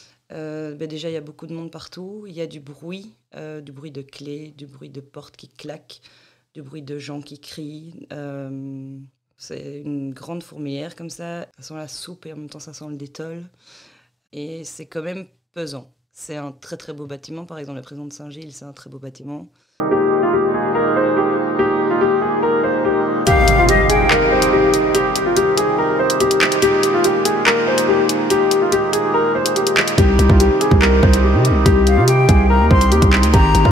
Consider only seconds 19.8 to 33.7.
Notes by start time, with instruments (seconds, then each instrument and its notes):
Already playing: harmonium D#3 D#4
19.91 harmonium A#2 G#3, grand piano G4
20.22 grand piano F4
20.33 grand piano G4
20.54 grand piano G#4
20.75 grand piano A#4
20.96 grand piano C5
21.17 grand piano G4
21.59 grand piano G4
21.90 grand piano F4
22.01 grand piano G4
22.22 grand piano G#4
22.43 grand piano A#4
22.64 grand piano C5
22.85 grand piano G4
23.27 harmonium C3 D#3 G3 D#4, grand piano G4, flute F5, closed hi-hat, impact
23.48 closed hi-hat
23.58 grand piano F4
23.69 grand piano G4, flute D#5, closed hi-hat
23.89 grand piano G#4, flute G5, closed hi-hat
24.10 grand piano A#4, clap
24.31 grand piano C5
24.42 closed hi-hat
24.53 grand piano G4
24.74 closed hi-hat
24.94 grand piano G4, closed hi-hat
25.16 closed hi-hat
25.26 grand piano F4
25.37 grand piano G4, closed hi-hat
25.57 grand piano G#4, closed hi-hat
25.78 grand piano A#4
25.99 grand piano C5
26.10 closed hi-hat
26.20 grand piano G4, closed hi-hat
26.31 closed hi-hat
26.41 clap
26.52 closed hi-hat
26.62 harmonium A#2 D#3 G#3, grand piano G4, closed hi-hat
26.83 closed hi-hat
26.94 grand piano F4
27.04 grand piano G4, closed hi-hat
27.25 grand piano G#4, closed hi-hat
27.46 grand piano A#4, clap
27.67 grand piano C5
27.78 closed hi-hat
27.88 grand piano G4
28.09 closed hi-hat
28.30 grand piano G4, closed hi-hat
28.51 closed hi-hat
28.62 grand piano F4
28.72 grand piano G4, closed hi-hat
28.93 grand piano G#4, closed hi-hat
29.14 grand piano A#4
29.35 grand piano C5
29.46 closed hi-hat
29.56 grand piano G4, closed hi-hat
29.67 closed hi-hat
29.77 clap
29.88 closed hi-hat
29.98 808-style bass C2, harmonium C3 D#3 G3 D#4, grand piano G4, kick, closed hi-hat
30.19 808-style bass C2, closed hi-hat
30.29 808-style bass C2, grand piano F4, kick
30.40 grand piano G4, closed hi-hat
30.61 grand piano G#4, closed hi-hat
30.71 808-style bass C2, kick
30.82 grand piano A#4, clap
31.03 808-style bass C2, grand piano C5, kick
31.13 closed hi-hat
31.24 grand piano G4
31.34 808-style bass C3
31.45 closed hi-hat
31.50 808-style bass C2
31.66 808-style bass C2, grand piano G4, kick, closed hi-hat
31.87 flute F5, closed hi-hat
31.97 808-style bass C3, grand piano F4
32.08 grand piano G4, flute G5, closed hi-hat
32.28 808-style bass C2, grand piano G#4, kick, closed hi-hat
32.50 grand piano A#4, flute A#5
32.60 808-style bass D#2
32.70 808-style bass C2, grand piano C5, flute C6, kick
32.81 closed hi-hat
32.92 808-style bass D#2, grand piano G4, closed hi-hat
33.02 808-style bass C2, kick, closed hi-hat
33.13 clap
33.23 808-style bass D2, closed hi-hat
33.33 808-style bass G#1, harmonium A#2 G#3, grand piano G4, flute A#5, kick, closed hi-hat
33.55 808-style bass G#1, closed hi-hat
33.65 808-style bass G#2, grand piano F4, kick